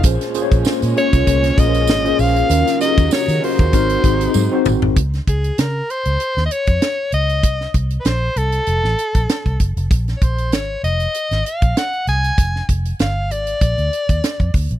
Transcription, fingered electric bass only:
X:1
M:4/4
L:1/16
Q:"Swing 16ths" 1/4=97
K:Bbm
V:1 name="Fingered electric bass" clef=bass
B,,, z2 B,,, z B,, z C,, C,,2 B,,,2 A,,,2 B,,,2 | E,, z2 E,, z E, z E,, A,,,2 A,,,2 A,, z A,,, A,,, | D,,2 D,,2 D,2 z D,, z E,, z F,, z2 D,,2 | C,,2 C,,2 B,,,2 C,,2 F,,, =A,,, z B,,, z C,, G,,, F,,, |
B,,,2 B,,,2 A,,,2 F,,,2 z A,,, z B,,, z2 C,,2 | F,,,2 F,,,2 =G,,,2 A,,,2 B,,, =D,, z E,, z F,, D,, B,,, |]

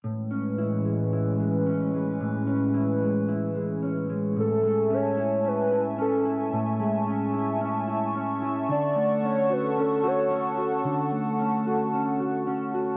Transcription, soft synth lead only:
X:1
M:4/4
L:1/16
Q:1/4=111
K:A
V:1 name="Soft synth lead"
z16 | z16 | A4 c4 B4 A3 z | z16 |
d4 c2 B2 A2 c4 z2 | z16 |]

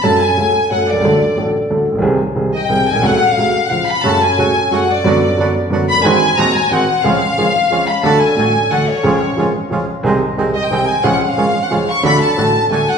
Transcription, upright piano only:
X:1
M:3/4
L:1/16
Q:1/4=180
K:F#m
V:1 name="Upright piano" clef=bass
[F,,F,A,CA]2 z2 [C,,C,F,A,CA]2 z2 [F,,F,A,CA]2 z/2 B,,,/2 ^B,,,/2 C,,/2 | [D,,D,F,A,DA]2 z2 [A,,,A,,F,A,DA]2 z2 [D,,D,F,A,DA]2 z/2 A,,,/2 ^A,,,/2 B,,,/2 | [^B,,,^B,,^D,G,^B,G]2 z2 [B,,,B,,D,G,B,G]2 z2 [B,,,B,,D,G,B,G]2 z/2 ^A,,,/2 =B,,,/2 ^B,,,/2 | [C,,C,F,A,F]2 z2 [C,,C,F,A,F]2 z2 [C,,C,^E,G,^E]2 z2 |
[F,,C,F,A,F]2 z2 [C,,C,F,A,F]2 z2 [F,,C,F,A,F]2 z2 | [F,,D,F,B,F]2 z2 [F,,D,F,B,F]2 z2 [F,,D,F,B,F]2 z/2 ^E,,,/2 F,,,/2 =G,,,/2 | [G,,,G,,^D,G,^B,F]2 z2 [^D,,,^D,,D,G,B,F]2 z2 [G,,,G,,D,G,B,F]2 z2 | [C,,C,^E,G,CG]2 z2 [G,,,G,,E,G,CG]2 z2 [C,,C,E,G,CG]2 z2 |
[D,,D,F,A,DA]2 z2 [A,,,A,,F,A,DA]2 z2 [D,,D,F,A,DA]2 z2 | [C,,C,^E,G,CG]2 z2 [G,,,G,,E,G,CG]2 z2 [C,,C,E,G,CG]2 z2 | [^B,,,^B,,^D,G,^B,G]2 z2 [B,,,B,,D,G,B,G]2 z2 [B,,,B,,D,G,B,G]2 z2 | [C,,C,^E,G,CG]2 z2 [G,,,G,,E,G,CG]2 z2 [C,,C,E,G,CG]2 z2 |
[D,,D,F,A,F]2 z2 [A,,,A,,D,F,A,F]2 z2 [D,,D,F,A,F]2 z2 |]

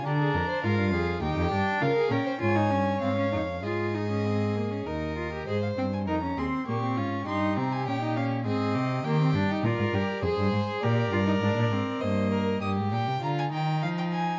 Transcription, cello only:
X:1
M:3/4
L:1/16
Q:1/4=100
K:Bbmix
V:1 name="Cello" clef=bass
D,2 F,,2 A,, G,, F,,2 E,, F,, G,,2 | [K:Ebmix] D,2 B,,2 A,,2 G,,2 A,,2 F,,2 | A,,8 E,,4 | A,,2 G,,2 F,,2 E,,2 B,,2 A,,2 |
G,,2 C,2 B,,4 A,,2 C,2 | E,2 G,,2 B,, A,, G,,2 F,, G,, A,,2 | B,,2 G,,2 A,, B,, A,,2 G,,4 | [K:Eb] G,, A,, B,, C, D,2 E,2 F,4 |]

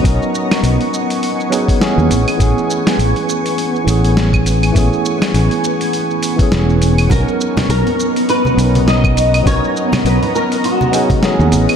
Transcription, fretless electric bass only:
X:1
M:4/4
L:1/16
Q:"Swing 16ths" 1/4=102
K:B
V:1 name="Fretless electric bass" clef=bass
B,,, z3 B,,, z8 D,, =A,,, z | =A,,, z3 A,,, z4 z A,,,6 | =A,,, z3 A,,, z6 z E,,,4 | B,,, z3 B,,, z4 z B,,,6 |
B,,, z3 B,,, z8 D,, =A,,, z |]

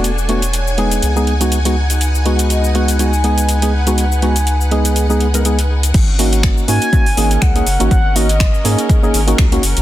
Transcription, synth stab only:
X:1
M:4/4
L:1/16
Q:"Swing 16ths" 1/4=122
K:G#m
V:1 name="Synth stab"
z2 [=A,B,=DF] z3 [G,B,^DG]3 [G,B,DG] z [G,B,DF] z [G,B,DF] z2 | z2 [G,B,DF]4 [G,B,DF]2 [G,B,DF] z [G,B,DG]3 [G,B,DG] z [G,B,DF] | z2 [G,B,DF] z3 [G,B,DG]3 [G,B,DG] z [G,B,DA] [G,B,DG] z3 | z2 [A,CDF]4 [A,CDF]2 [A,CDF] z [A,CDG]3 [A,CDG] z [A,CDF] |
z2 [A,CDF] z3 [A,CDG]3 [A,CDG] z [A,CDF] z [A,CDF] z2 |]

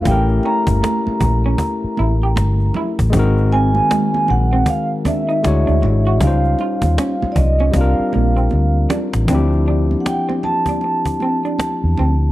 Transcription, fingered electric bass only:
X:1
M:4/4
L:1/16
Q:"Swing 16ths" 1/4=78
K:Dm
V:1 name="Fingered electric bass" clef=bass
A,,,2 z G,,, z2 B,,,2 z2 A,,,2 G,,,2 z A,,, | _A,,,4 z2 B,,,2 z4 D,, D,, ^G,,,2 | _D,,2 z _E,, z2 C,,2 C,, z B,,,2 =D,,2 z A,,, | D,,4 z8 z E,, D,,2 |]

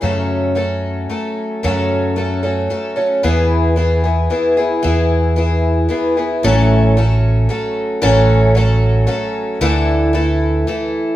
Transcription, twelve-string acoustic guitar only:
X:1
M:3/4
L:1/8
Q:1/4=113
K:A
V:1 name="Twelve-string acoustic guitar"
[F,,C,F,A,CA]2 [F,A,CA]2 [F,A,CA]2 | [F,,C,F,A,CA]2 [F,A,CA] [F,A,CA] [F,A,CA] [F,A,CA] | [E,B,EG]2 [E,B,EG] [B,EG] [E,B,EG] [B,EG] | [E,B,EG]2 [E,B,EG]2 [E,B,EG] [B,EG] |
[A,,E,F,A,CA]2 [F,A,CA]2 [F,A,CA]2 | [A,,E,F,A,CA]2 [F,A,CA]2 [F,A,CA]2 | [D,E,A,EA]2 [E,A,EA]2 [E,A,EA]2 |]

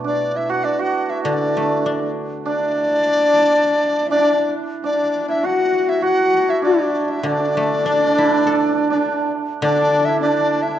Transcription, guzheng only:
X:1
M:2/4
L:1/8
Q:1/4=100
K:none
V:1 name="Guzheng"
B,,2 z2 | D, A, D2- | D2 z2 | z4 |
z4 | z4 | D, A, D E | A4 |
D,4 |]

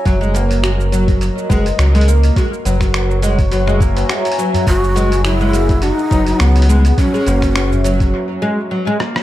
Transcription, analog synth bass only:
X:1
M:4/4
L:1/8
Q:"Swing 16ths" 1/4=104
K:F#mix
V:1 name="Analog synth bass" clef=bass
F,,,4 z F,,, C,,2 | z F,,,4- F,,, z2 | F,,,4 z F,,, C,,2 | z F,,,3 z4 |]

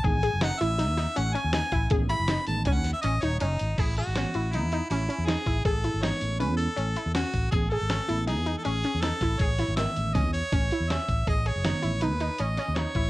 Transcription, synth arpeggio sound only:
X:1
M:5/4
L:1/8
Q:1/4=160
K:Alyd
V:1 name="Synth arpeggio sound"
G G D E D D C C D E | G E D2 C2 C D C2 | G G C E D D C C D E | G E D2 C2 C E C2 |
G G C E D D C C D E | G E D,2 C2 C E C2 | G G D E D D C C D E |]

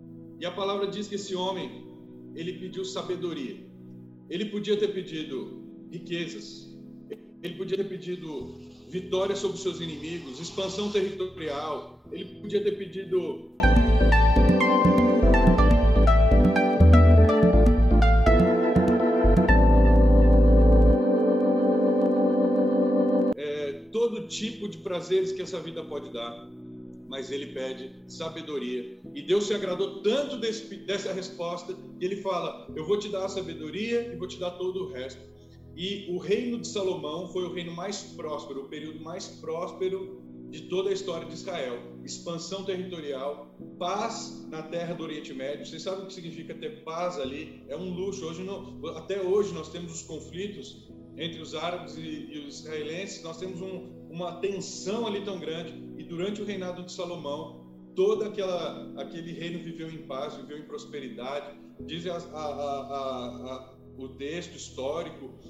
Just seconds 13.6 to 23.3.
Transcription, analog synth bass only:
X:1
M:4/4
L:1/16
Q:"Swing 16ths" 1/4=123
K:Am
V:1 name="Analog synth bass" clef=bass
A,,, z A,,, A,,,3 A,,, z6 G,,, E,,, z | A,,, z A,,, A,,,3 A,,, z3 E,,4 z2 | A,,, z A,,, A,,,3 A,,, z6 z G,,, z | A,,,12 z4 |
z16 |]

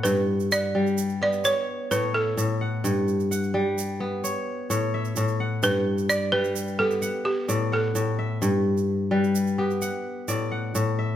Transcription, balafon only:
X:1
M:12/8
L:1/8
Q:3/8=86
K:Glyd
V:1 name="Balafon"
B2 d3 d c2 B A2 z | z12 | B2 d B2 A2 G2 A2 z | z12 |]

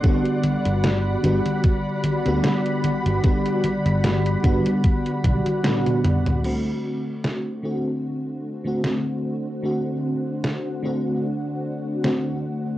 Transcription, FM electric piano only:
X:1
M:4/4
L:1/16
Q:"Swing 16ths" 1/4=75
K:Dmix
V:1 name="FM electric piano"
[D,G,B,F]6 [D,G,B,F]4- [D,G,B,F] [D,G,B,F]4- [D,G,B,F] | [D,G,B,F]6 [D,G,B,F]6 [D,G,B,F]4 | [D,A,CF]6 [D,A,CF]4- [D,A,CF] [D,A,CF]4- [D,A,CF] | [D,A,CF]6 [D,A,CF]6 [D,A,CF]4 |]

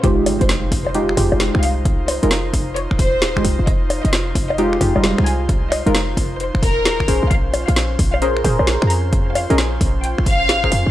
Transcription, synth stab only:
X:1
M:4/4
L:1/16
Q:"Swing 16ths" 1/4=132
K:Fm
V:1 name="Synth stab"
[A,EFG]6 z2 [A,EFG] z [A,EFG] [A,EFG]4- [A,EFG]- | [A,EFG]3 [A,EFB] z8 z [A,EFG] z2 | z8 [A,EFG] z [A,EFG] [G,A,EF]4- [G,A,EF]- | [G,A,EF]3 [A,EFB] z8 z2 [DABc] z |
z8 [DABc] z [DABc] [DABc]4- [DABc]- | [DABc]3 [DABe] z8 z [DABc] z2 |]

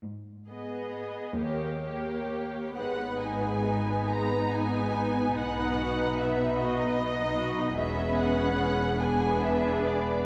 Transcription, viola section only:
X:1
M:6/8
L:1/8
Q:3/8=47
K:G#m
V:1 name="Viola section"
z B,2 A, A,2 | [B,D]6- | [B,D]6 | [B,C]3 [B,=D]3 |]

